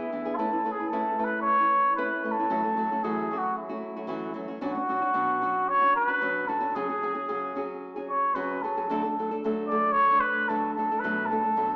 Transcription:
Already playing: nylon-string guitar E3 B3 D4 G#4, muted trumpet E4
0.12 nylon-string guitar E3 B3 D4 G#4
0.25 nylon-string guitar B3 D4 G#4
0.36 nylon-string guitar A3 C#4 E4 B4, muted trumpet A4
0.52 nylon-string guitar C#4 E4 B4
0.65 nylon-string guitar A3 C#4 E4 B4
0.71 muted trumpet G#4
0.80 nylon-string guitar C#4 E4 B4
0.88 muted trumpet A4
0.92 nylon-string guitar A3 C#4 E4 B4
1.19 nylon-string guitar A3 C#4 E4 B4
1.24 muted trumpet B4
1.42 muted trumpet C#5
1.58 nylon-string guitar C#4 E4 B4
1.96 nylon-string guitar A3 C#4 E4 B4, muted trumpet B4
2.24 nylon-string guitar A3 C#4 E4 B4
2.32 muted trumpet A4
2.39 nylon-string guitar C#4 E4 B4
2.50 nylon-string guitar F#2 E3 F#3 A3 C#4 F#4
2.63 nylon-string guitar F#3 A3 C#4 F#4
2.77 nylon-string guitar F#3 A3 C#4 F#4
2.92 nylon-string guitar F#3 A3 C#4 F#4
3.03 nylon-string guitar F#2 E3 F#3 A3 C#4 F#4, muted trumpet G#4
3.31 nylon-string guitar F#3 A3 C#4 F#4
3.38 muted trumpet F#4
3.58 muted trumpet E4
3.69 nylon-string guitar F#3 A3 C#4 F#4
3.96 nylon-string guitar F#3 A3 C#4 F#4
4.07 nylon-string guitar F#2 E3 F#3 A3 C#4 F#4
4.34 nylon-string guitar F#3 A3 C#4 F#4
4.48 nylon-string guitar F#3 A3 C#4 F#4
4.61 nylon-string guitar B2 F#3 C#4 D4 F#4
4.65 muted trumpet F#4
4.74 nylon-string guitar C#4 D4 F#4
4.88 nylon-string guitar F#3 C#4 D4 F#4
5.02 nylon-string guitar C#4 D4 F#4
5.14 nylon-string guitar B2 F#3 C#4 D4 F#4
5.42 nylon-string guitar F#3 C#4 D4 F#4
5.69 muted trumpet C#5
5.81 nylon-string guitar C#4 D4 F#4
5.96 muted trumpet B4
6.08 nylon-string guitar C#4 D4 F#4
6.21 nylon-string guitar B2 F#3 C#4 D4 F#4
6.48 nylon-string guitar F#3 C#4 D4 F#4, muted trumpet A4
6.60 nylon-string guitar C#4 D4 F#4
6.75 nylon-string guitar F#2 C#3 F#3 C#4 F#4 G#4, muted trumpet G#4
6.89 nylon-string guitar F#3 C#4 F#4 G#4
7.01 nylon-string guitar F#3 C#4 F#4 G#4
7.15 nylon-string guitar F#3 C#4 F#4 G#4
7.28 nylon-string guitar F#2 C#3 F#3 C#4 F#4 G#4
7.55 nylon-string guitar F#3 C#4 F#4 G#4
7.96 nylon-string guitar F#3 C#4 F#4 G#4
8.09 muted trumpet C#5
8.34 nylon-string guitar F#2 C#3 F#3 C#4 F#4 G#4, muted trumpet B4
8.62 nylon-string guitar F#3 C#4 F#4 G#4, muted trumpet A4
8.77 nylon-string guitar F#3 C#4 F#4 G#4
8.90 nylon-string guitar D3 F#3 A3 D4 A4
9.04 nylon-string guitar A3 D4 A4
9.19 nylon-string guitar F#3 A3 D4 A4
9.31 nylon-string guitar A3 D4 A4
9.44 nylon-string guitar D3 F#3 A3 D4 A4
9.67 nylon-string guitar F#3, muted trumpet D5
9.71 nylon-string guitar A3 D4 A4
9.92 muted trumpet C#5
10.11 nylon-string guitar A3 D4 A4
10.20 muted trumpet B4
10.48 nylon-string guitar D3 F#3 A3 D4 A4, muted trumpet A4
10.73 muted trumpet A4
10.77 nylon-string guitar F#3 A3 D4 A4
10.91 nylon-string guitar A3 D4 A4
10.99 muted trumpet B4
11.04 nylon-string guitar B2 F#3 A3 D4 A4
11.26 muted trumpet A4
11.30 nylon-string guitar F#3 A3 D4 A4
11.43 nylon-string guitar A3 D4 A4
11.56 nylon-string guitar B2 F#3 A3 D4 A4

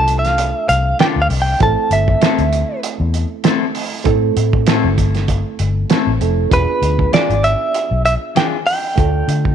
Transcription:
Already playing: fingered electric bass C2, reed electric piano A3 D4 F4 A4, clean electric guitar A5
0.08 closed hi-hat
0.19 clean electric guitar F5
0.25 snare, closed hi-hat
0.38 closed hi-hat
0.69 fingered electric bass C2, clean electric guitar F5, closed hi-hat
0.99 clean electric guitar D3 D4 F4 A4 G5, snare, closed hi-hat
1.16 fingered electric bass D2
1.22 clean electric guitar F5
1.29 fingered electric bass C2, open hi-hat
1.42 clean electric guitar G5
1.60 fingered electric bass A1, reed electric piano A3 C4 E4 A4, clean electric guitar A5, kick, closed hi-hat
1.90 fingered electric bass G1, clean electric guitar E5, closed hi-hat
2.08 kick
2.22 clean electric guitar A3 C4 E4 A4, snare, closed hi-hat
2.39 fingered electric bass D2, closed hi-hat
2.53 closed hi-hat
2.83 closed hi-hat
3.00 fingered electric bass E2
3.14 closed hi-hat
3.44 clean electric guitar A3 C4 E4 A4, snare, closed hi-hat
3.75 open hi-hat
4.04 fingered electric bass A2, reed electric piano A3 C4 E4 A4, kick, closed hi-hat
4.37 fingered electric bass A2, closed hi-hat
4.53 kick
4.67 clean electric guitar A3 C4 E4 A4, snare, closed hi-hat
4.84 fingered electric bass G1
4.98 kick, closed hi-hat
5.15 snare, closed hi-hat
5.28 kick, closed hi-hat
5.59 fingered electric bass G1, closed hi-hat
5.90 clean electric guitar A3 C4 E4 A4, snare, closed hi-hat
6.07 fingered electric bass A1
6.21 fingered electric bass F1, reed electric piano A3 C4 E4 A4, closed hi-hat
6.50 fingered electric bass E1, reed electric piano B3 D4 F4 G#4, clean electric guitar B4, kick, closed hi-hat
6.82 fingered electric bass D2, closed hi-hat
6.99 kick
7.13 clean electric guitar E3 D4 F4 G#4 D5, snare, closed hi-hat
7.30 fingered electric bass G#1, closed hi-hat
7.44 clean electric guitar E5, closed hi-hat
7.74 closed hi-hat
7.91 fingered electric bass B1
8.05 clean electric guitar E5, closed hi-hat
8.35 clean electric guitar E3 D4 F4 G#4 G5, snare, closed hi-hat
8.67 clean electric guitar G5, open hi-hat
8.95 fingered electric bass D2, reed electric piano A3 D4 F4 A4, kick, closed hi-hat
9.28 fingered electric bass D3, closed hi-hat
9.45 kick

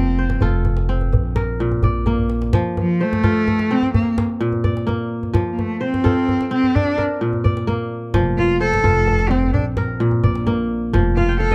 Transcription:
Already playing: upright bass F1, kora F3 A#3 D5, cello C4
0.06 djembe slap
0.19 kora C5
0.30 djembe slap, djembe tone
0.41 upright bass F1, kora F4 A4, djembe bass
0.65 djembe tone
0.77 djembe slap
0.89 kora C4, djembe slap
1.01 djembe tone
1.12 upright bass A#1, djembe bass
1.36 kora A#4, djembe slap, djembe tone
1.59 kora A#2, djembe slap
1.72 djembe slap, djembe tone
1.83 upright bass A#1, kora D5, djembe slap, djembe bass
2.06 kora A#3, djembe slap, djembe tone
2.18 djembe bass
2.30 djembe slap
2.42 djembe slap
2.53 kora F3, djembe slap, djembe bass
2.77 cello F3, djembe tone
3.01 cello A3, kora C5
3.13 djembe slap, djembe tone
3.23 kora F4 A4, djembe bass
3.36 djembe slap
3.48 djembe slap, djembe tone
3.59 djembe slap
3.71 kora C4, cello C4
3.83 djembe tone
3.94 cello A#3, djembe slap, djembe bass
4.18 djembe slap, djembe tone
4.30 djembe slap
4.40 kora A#2
4.52 djembe tone
4.64 kora D5, djembe bass
4.77 djembe slap
4.87 kora A#3, djembe tone
5.23 djembe tone
5.33 kora F3, djembe slap, djembe bass
5.52 cello A#3
5.59 cello A3, djembe tone
5.81 cello C4, kora C5
5.94 djembe slap, djembe tone
6.04 kora F4 A4, djembe bass
6.17 djembe slap
6.29 djembe slap, djembe tone
6.41 djembe slap
6.51 kora C4, cello C4
6.63 djembe tone
6.74 cello D4, djembe slap, djembe bass
6.98 kora A#4, djembe tone
7.10 djembe slap
7.21 kora A#2
7.33 djembe tone
7.44 kora D5, djembe bass
7.57 djembe slap
7.67 kora A#3, djembe tone
8.14 upright bass F1, kora F3, djembe slap, djembe bass
8.37 cello F4, djembe tone
8.60 cello A4, kora C5
8.73 djembe slap, djembe tone
8.84 upright bass F1, kora F4 A4, djembe bass
8.97 djembe slap
9.07 djembe slap, djembe tone
9.19 djembe slap
9.29 cello C4, kora C4
9.43 djembe tone
9.53 upright bass A#1, cello D4, djembe slap, djembe bass
9.77 kora A#4, djembe slap, djembe tone
9.88 djembe slap
10.00 kora A#2
10.11 djembe tone
10.24 upright bass A#1, kora D5, djembe bass
10.35 djembe slap
10.47 kora A#3, djembe tone
10.93 upright bass F1, kora F3, djembe slap, djembe bass
11.06 djembe slap
11.16 cello F4, kora F5, djembe tone
11.28 kora G5, djembe slap
11.40 cello A4, kora F5
11.51 kora D#5, djembe slap, djembe tone

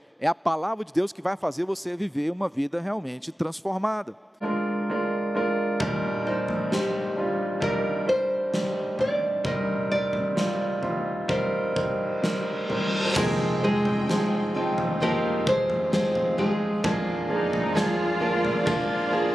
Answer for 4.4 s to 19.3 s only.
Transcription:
Already playing: grand piano F2 F3 G#3 D4 F4 A#4, nylon-string guitar A#4
4.43 grand piano G#3 D4 F4 A#4
4.90 grand piano G#3 D4 F4 A#4
5.35 grand piano G#3 D4 F4 A#4
5.80 grand piano D#2 A#2 G3 D4 D#4 A#4, kick, floor tom
6.25 grand piano G3 D#4 C5 D5, nylon-string guitar D#4
6.48 floor tom
6.70 grand piano G3 D4 D#4 C5, nylon-string guitar G4, snare
7.16 grand piano G3 D4 D#4 F4
7.60 grand piano G3 D4 D#4 A#4, nylon-string guitar A#4, kick, floor tom
8.06 grand piano G3 D4 D#4 C5, nylon-string guitar C5
8.52 grand piano G3 D4 D#4 G4, snare
8.98 grand piano G3 D4 D#4 C5, nylon-string guitar D5, floor tom
9.44 grand piano C2 G2 G3 C4 D#4 A#4, nylon-string guitar D#5, kick, floor tom
9.90 grand piano G3 C4 D#4 A#4, nylon-string guitar D5
10.13 floor tom
10.35 grand piano G3 C4 D#4 F4, snare
10.82 grand piano G3 C4 D#4 F4, floor tom
11.28 grand piano G3 C4 D#4 A#4, nylon-string guitar C5, kick, floor tom, reverse cymbal
11.74 grand piano G3 C4 D#4 A#4, kick
12.22 grand piano G3 C4 D#4 A#4, snare
12.69 grand piano G3 C4 D#4 A#4, floor tom
13.16 steel-string acoustic guitar F2 C3 D#3 G#3 C4 F4, string section F2 F3 G#3 D#4 G5, grand piano F2 C3 F3 C4 D#4 G#4, nylon-string guitar A#3 A#4, kick, floor tom, crash
13.62 grand piano F3 C4 D#4 G#4, nylon-string guitar G#3 G#4
13.85 floor tom
14.08 steel-string acoustic guitar D#3 G#3 C4 F4, grand piano F3 C4 D#4 G#4, snare
14.55 steel-string acoustic guitar D#3 G#3 C4 F4, grand piano F3 C4 D#4 G5
14.78 floor tom
15.00 steel-string acoustic guitar D#3 G#3 C4 F4, grand piano F3 C4 D#4 G4, nylon-string guitar A#3 A#4, string section F4
15.47 grand piano F3 C4 D#4 G#4, nylon-string guitar C4 C5, kick
15.70 floor tom
15.92 steel-string acoustic guitar D#3 G#3 C4 F4, grand piano F3 C4 D#4 G#4, nylon-string guitar C4 C5, snare
16.15 floor tom
16.38 steel-string acoustic guitar D#3 G#3 C4 F4, grand piano F3 C4 D#4 G#4, nylon-string guitar G#3 G#4, floor tom
16.84 steel-string acoustic guitar F2 G#3 A#3 F4, grand piano F2 F3 A#3 D4 G#4, string section C4 D5, kick, floor tom
17.29 grand piano F3 A#3 G#4 D5, cello section D#4
17.53 floor tom
17.75 grand piano F3 A#3 D4 G#4, steel-string acoustic guitar G#3 A#3 D4 F4, cello section F4, snare
18.20 grand piano F3 A#3 D4 A#4, steel-string acoustic guitar G#3 A#3 D4 F4
18.45 floor tom
18.65 grand piano F3 A#3 D4 F4, steel-string acoustic guitar G#3 A#3 D4 F4, cello section D4, kick
18.89 cello section F4
19.11 grand piano F3 A#3 D4 G#4

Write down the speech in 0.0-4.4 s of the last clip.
É a palavra de Deus que vai fazer você viver uma vida realmente transformada.